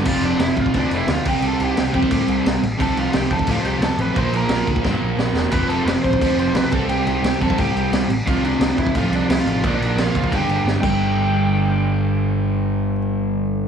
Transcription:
<<
  \new Staff \with { instrumentName = "Lead electric guitar" } { \time 4/4 \key f \lydian \tempo 4 = 176 << { f''8 d''8 e''8 f''8 d''8 e''8 f''8 g''8 | a''8 g''4 r2 r8 | a''8 f''8 g''8 a''8 f''8 g''8 a''8 b''8 | c'''8 bes''4 r2 r8 |
b''8 a''8 b''8 c'''4 c'''8 b''8 a''8 | g''8 g''4 a''8 g''4. r8 | f''8 d''4 e''16. e''32 f''8 d''8 e''16 f''8. | d''16 d''8. f''8 f''8 g''4 r8 g''8~ |
g''1~ | g''1 | } \\ { f'8 d'8 e'8 f'8 d'8 e'8 f'8 g'8 | a'8 g'4 r2 r8 | a'8 f'8 g'8 a'8 f'8 g'8 a'8 b'8 | c''8 bes'4 r2 r8 |
b'8 a'8 b'8 c''4 c''8 b'8 a'8 | g'8 g'4 a'8 g'4. r8 | f'8 d'4 e'8 f'8 d'8 e'16 f'8. | d'16 d'8. f'8 f'8 g'4 r4 |
r1 | r1 | } >> }
  \new Staff \with { instrumentName = "Overdriven electric guitar" } { \clef bass \time 4/4 \key f \lydian <f, c f>2 <f, c f>4. <c g c'>8~ | <c g c'>4. <c g c'>2 r8 | <f, c f>2 <f, c f>2 | <bes, f bes>2 <bes, f bes>2 |
<f, c f>2 <f, c f>4. <c g c'>8~ | <c g c'>4. <c g c'>2 r8 | <f, c f>2 <f, c f>2 | <bes, f bes>2 <g, d g>4. <g, d g>8~ |
<g, d g>1~ | <g, d g>1 | }
  \new Staff \with { instrumentName = "Picked electric bass" } { \clef bass \time 4/4 \key f \lydian f,,8 f,,8 f,,8 a,,8 d,8 f,,8 d,8 c,8 | c,8 c,8 c,8 f,8 a,8 c,8 c,8 a,,8 | c,8 c,8 c,8 f,8 a,8 c,8 c,8 a,,8 | bes,,8 bes,,8 bes,,8 d,8 g,8 bes,,8 bes,,8 e,,8 |
f,,8 f,,8 f,,8 a,,8 d,8 f,,8 b,,8 c,8 | c,8 c,8 c,8 f,8 a,8 c,8 c,8 a,,8 | c,8 c,8 c,8 f,8 a,8 c,8 c,8 a,,8 | bes,,8 bes,,8 bes,,8 fis,,8 g,,8 g,,8 g,,8 g,,8~ |
g,,1~ | g,,1 | }
  \new DrumStaff \with { instrumentName = "Drums" } \drummode { \time 4/4 <cymc bd>8 cymc8 <cymc sn>8 <cymc bd>16 bd16 <cymc bd>8 cymc8 <cymc sn>8 <cymc bd>8 | cymc8 cymc8 <cymc sn>8 <cymc bd>16 bd16 <cymc bd>8 cymc8 <cymc sn>8 cymc8 | <cymc bd>8 cymc8 <cymc sn>8 <cymc bd>16 bd16 <cymc bd>8 cymc8 <cymc sn>8 cymc8 | <cymc bd>8 cymc8 <cymc sn>8 <cymc bd>16 bd16 <bd sn>4 sn8 sn8 |
<cymc bd>8 cymc8 <cymc sn>8 <cymc bd>16 bd16 <cymc bd>8 cymc8 <cymc sn>8 <cymc bd>8 | cymc8 cymc8 <cymc sn>8 <cymc bd>16 bd16 <cymc bd>8 cymc8 <cymc sn>8 cymc8 | <cymc bd>8 cymc8 <cymc sn>8 <cymc bd>16 bd16 <cymc bd>8 cymc8 <cymc sn>8 cymc8 | <cymc bd>8 cymc8 <cymc sn>8 <cymc bd>16 bd16 <cymc bd>8 cymc8 sn8 <cymc bd>8 |
r4 r4 r4 r4 | r4 r4 r4 r4 | }
>>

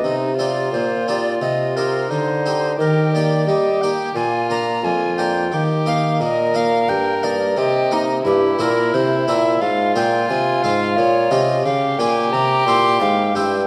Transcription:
<<
  \new Staff \with { instrumentName = "Recorder" } { \time 4/4 \key ees \major \tempo 4 = 88 ees''8 d''8 c''8 d''8 ees''8 bes'8 c''4 | bes'8 d''8 ees''8 g''8 aes''8 bes''8 aes''8 g''8~ | g''8 f''8 ees''8 f''8 g''8 d''8 ees''8 r8 | \key c \phrygian g'8 bes'8 c''8 e''8 f''8 g''8 aes''8 f''8 |
des''8 ees''8 f''8 aes''8 bes''8 c'''8 f''8 g''8 | }
  \new Staff \with { instrumentName = "Violin" } { \time 4/4 \key ees \major ees'8 f'2~ f'8 ees'4 | g'4 g'4 f'4 f'4 | g'4 bes'2 g'8 ees'8 | \key c \phrygian e'2 f'2~ |
f'4 g'2. | }
  \new Staff \with { instrumentName = "Harpsichord" } { \time 4/4 \key ees \major r8 <c' ees' g'>4 <c' ees' g'>8 r8 <c' ees' g'>4 <c' ees' g'>8 | r8 <bes ees' g'>4 <bes ees' g'>8 r8 <bes d' bes'>4 <bes d' bes'>8 | r8 <bes ees' bes'>4 <bes ees' bes'>8 r8 <bes ees' bes'>4 <bes ees' bes'>8 | \key c \phrygian r8 <c' e' bes'>4 <c' e' bes'>8 r8 <c' f' aes'>4 <c' f' aes'>8 |
r8 <des' f' g'>4 <des' f' g'>8 r8 <c' e' g'>4 <c' e' g'>8 | }
  \new Staff \with { instrumentName = "Harpsichord" } { \clef bass \time 4/4 \key ees \major c4 bes,4 c4 d4 | ees4 g8 r8 bes,4 f,4 | ees4 bes,4 g,4 c4 | \key c \phrygian g,8 bes,8 c8 bes,8 aes,8 bes,8 c8 aes,8 |
bes,8 c8 des8 bes,8 c8 bes,8 aes,8 g,8 | }
  \new Staff \with { instrumentName = "Bassoon" } { \clef bass \time 4/4 \key ees \major c4 bes,4 c4 d4 | ees4 g8 r8 bes,4 f,4 | ees4 bes,4 g,4 c4 | \key c \phrygian g,8 bes,8 c8 bes,8 aes,8 bes,8 c8 aes,8 |
bes,8 c8 des8 bes,8 c8 bes,8 aes,8 g,8 | }
>>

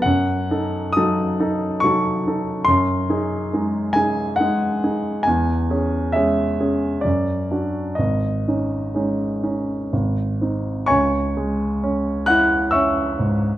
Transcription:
\new Staff \with { instrumentName = "Grand piano" } { \time 3/4 \key cis \minor \tempo 4 = 67 << { fis''4 dis'''4 cis'''4 | bis''4. gis''8 fis''4 | gis''4 e''4 d''4 | dis''2~ dis''8 r8 |
<cis'' gis'' cis'''>4. <fis'' fis'''>8 <e'' cis''' e'''>4 | } \\ { fis,8 <dis' a'>8 <fis dis' a'>8 <dis' a'>8 <fis dis' a'>8 <dis' a'>8 | fis,8 <dis' gis'>8 <gis dis' gis'>8 <dis' gis'>8 <gis dis' gis'>8 <dis' gis'>8 | e,8 <cis' gis'>8 <gis cis' gis'>8 <cis' gis'>8 fis,8 <d' fis'>8 | gis,,8 <cis' dis'>8 <gis cis' dis'>8 <cis' dis'>8 gis,,8 <bis dis'>8 |
cis,8 gis8 cis'8 e'8 cis'8 gis,8 | } >> }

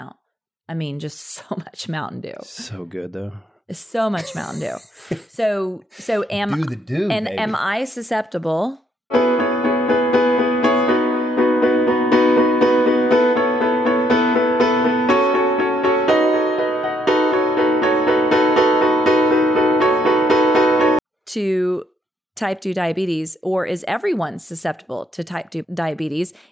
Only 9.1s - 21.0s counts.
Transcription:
\new Staff \with { instrumentName = "Grand piano" } { \time 4/4 \key b \mixolydian \tempo 4 = 121 << { r1 | r1 | r1 | r2 r8 <a' cis''>8 <b' dis''>8 <dis'' fis''>8~ |
<dis'' fis''>8 r2. r8 | r1 | } \\ { <b e' gis' b'>8 <b e' gis' cis''>8 <b e' gis' cis''>8 <b e' gis' b'>8 <b e' gis' b'>8 <b e' gis' b'>8 <b e' gis' cis''>8 <b dis' fis' b'>8~ | <b dis' fis' b'>8 <b dis' fis' b'>8 <b dis' fis' b'>8 <b dis' fis' b'>8 <b dis' fis' b'>8 <b dis' fis' b'>8 <b dis' fis' b'>8 <b dis' fis' b'>8 | <b e' a' b'>8 <b e' a' cis''>8 <b e' a' b'>8 <b e' a' cis''>8 <b e' a' b'>8 <b e' a' b'>8 <b e' a' b'>8 <b e' a' b'>8 | <cis' fis' a' cis''>8 <cis' fis' a' cis''>8 <cis' fis' a' cis''>8 <cis' fis' a' cis''>8 <dis' fis' b' dis''>8 r4. |
<dis' fis' a' b'>8 <dis' fis' a' cis''>8 <dis' fis' a' b'>8 <dis' fis' a' cis''>8 <dis' fis' a' b'>8 <dis' fis' a' b'>8 <dis' fis' a' b'>8 <dis' fis' a' b'>8 | <dis' fis' a' b'>8 <dis' fis' a' b'>8 <dis' fis' a' b'>8 <dis' fis' a' cis''>8 <dis' fis' a' b'>8 <dis' fis' a' b'>8 <dis' fis' a' b'>8 <dis' fis' a' cis''>8 | } >> }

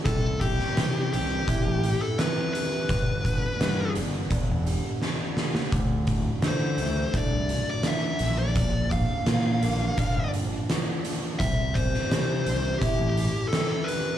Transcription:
<<
  \new Staff \with { instrumentName = "Lead electric guitar" } { \time 4/4 \key c \lydian \tempo 4 = 85 a'8 g'4 g'4~ g'16 a'16 b'8 b'8~ | b'4. r2 r8 | r4 c''4 d''8. d''16 e''8. d''16~ | d''8 f''2 r4. |
e''8 c''4. g'4 a'8 b'8 | }
  \new Staff \with { instrumentName = "Clean electric guitar" } { \clef bass \time 4/4 \key c \lydian c8 g8 c8 c'8 e'8 g8 c8 g8 | g,8 d8 d8 b8 d'8 g8 d8 g8 | d8 fis8 d8 a8 d'8 fis8 d8 bes,8 | bes,8 d8 d8 bes8 d'8 f8 d8 f8 |
c8 g8 c8 c'8 e'8 g8 c8 g8 | }
  \new Staff \with { instrumentName = "Fingered electric bass" } { \clef bass \time 4/4 \key c \lydian c,4 c8 c,8 r16 a,,8 r4 r16 | g,,4 g,8 g,,8 r16 e,,8 r4 r16 | d,4 d8 d,8 r16 c,8 r8. bes,,8~ | bes,,4 bes,8 bes,,8 r16 g,,8 r4 r16 |
c,4 c8 c,8 r16 a,,8 r4 r16 | }
  \new DrumStaff \with { instrumentName = "Drums" } \drummode { \time 4/4 <hh bd>8 <hh bd>16 sn16 <hh sn>8 hh8 <hh bd>8 hh8 <hh sn>8 hh8 | <hh bd>8 <hh bd>8 <hh sn>8 hh8 <hh bd>8 hh8 sn8 sn16 sn16 | <hh bd>8 <hh bd>8 <hh sn>8 hh8 <hh bd>8 hh8 <hh sn>8 hh8 | <hh bd>8 <hh bd>8 <hh sn>8 hh8 <hh bd>8 hh8 <hh sn>8 hh8 |
<hh bd>8 <hh bd>16 sn16 <hh sn>8 hh8 <hh bd>8 hh8 <hh sn>8 hh8 | }
>>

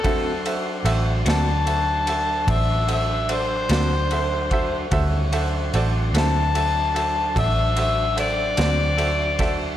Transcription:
<<
  \new Staff \with { instrumentName = "Harmonica" } { \time 12/8 \key d \dorian \tempo 4. = 49 a'8 r4 a''4. e''8 e''8 c''2 | r4. a''4. e''8 e''8 d''2 | }
  \new Staff \with { instrumentName = "Upright piano" } { \time 12/8 \key d \dorian <fis' a' c'' e''>8 <fis' a' c'' e''>8 <fis' a' c'' e''>8 <fis' a' c'' d''>8 <fis' a' c'' e''>8 <fis' a' c'' e''>8 <fis' a' c'' d''>8 <fis' a' c'' e''>8 <fis' a' c'' d''>8 <fis' a' c'' d''>8 <fis' a' c'' e''>8 <fis' a' c'' e''>8 | <fis' a' c'' e''>8 <fis' a' c'' e''>8 <fis' a' c'' d''>8 <fis' a' c'' e''>8 <fis' a' c'' e''>8 <fis' a' c'' e''>8 <fis' a' c'' d''>8 <fis' a' c'' e''>8 <fis' a' c'' e''>8 <fis' a' c'' d''>8 <fis' a' c'' e''>8 <fis' a' c'' e''>8 | }
  \new Staff \with { instrumentName = "Tonewheel organ" } { \time 12/8 \key d \dorian <fis d' c''>1. | <ees g cis'>8 <fis d' c''>1~ <fis d' c''>4. | }
  \new Staff \with { instrumentName = "Clean electric guitar" } { \time 12/8 \key d \dorian <d a c' fis'>8 r4 <d a c' fis'>8 r2 r8 <d a c' fis'>8 r4 | r4. <d a c' fis'>8 r2 r8 <d a c' fis'>8 r4 | }
  \new Staff \with { instrumentName = "Fingered electric bass" } { \clef bass \time 12/8 \key d \dorian d,4 a,,8 d,4. a,,4. d,4. | d,4 a,,8 d,4. a,,4. d,4. | }
  \new DrumStaff \with { instrumentName = "Drums" } \drummode { \time 12/8 <bd cymr>8 cymr8 cymr8 <cymr sn>8 cymr8 cymr8 <bd cymr>8 cymr8 cymr8 <cymr sn>8 cymr8 <bd cymr>8 | <bd cymr>8 cymr8 cymr8 <cymr sn>8 cymr8 cymr8 <bd cymr>8 cymr8 cymr8 <cymr sn>8 cymr8 <bd cymr sn>8 | }
>>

